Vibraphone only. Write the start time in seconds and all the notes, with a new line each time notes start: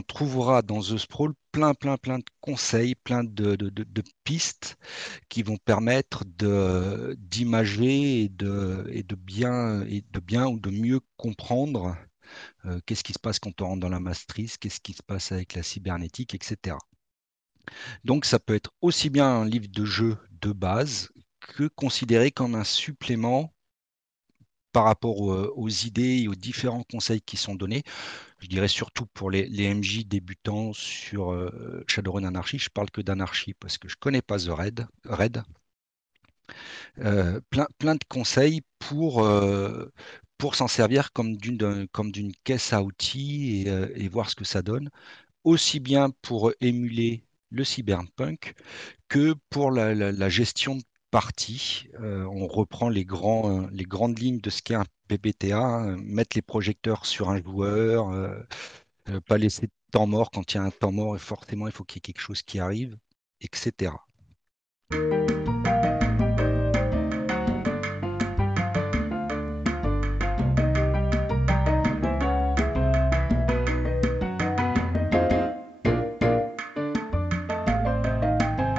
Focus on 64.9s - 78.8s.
64.92 A#4
65.66 F5
66.19 D#5
66.39 D5
66.75 C5
70.77 D#5
71.49 A#5
72.03 G#5
72.22 F#5
72.58 E5
73.68 B4
74.41 F#5
75.13 C5 D#5 F5
75.32 C5 D#5 F5
75.86 A#4 D5 F5
76.22 A#4 D5 F5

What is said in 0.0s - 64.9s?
trouvera dans The Sprawl plein, plein, plein de conseils, plein de, de, de, pistes qui vont permettre d'imager et de, et de bien et de bien ou de mieux comprendre euh, qu'est-ce qui se passe quand on rentre dans la matrice, qu'est-ce qui se passe avec la cybernétique, etc. Donc ça peut être aussi bien un livre de jeu de base que considéré comme un supplément par rapport aux, aux idées et aux différents conseils qui sont donnés. Je dirais surtout pour les, MJ débutants sur euh, Shadowrun Anarchy, je parle que d'Anarchy parce que je connais pas The Red. Red. Euh, plein, de conseils pour, euh, pour s'en servir comme d'une caisse à outils et, euh, voir ce que ça donne, aussi bien pour émuler le cyberpunk que pour la, la, la gestion de partie. Euh, on reprend les, grands, les grandes lignes de ce qu'est un PBTA, hein, mettre les projecteurs sur un joueur, euh, euh, pas laisser de temps mort quand il y a un temps mort et forcément il faut qu'il y ait quelque chose qui arrive, etc.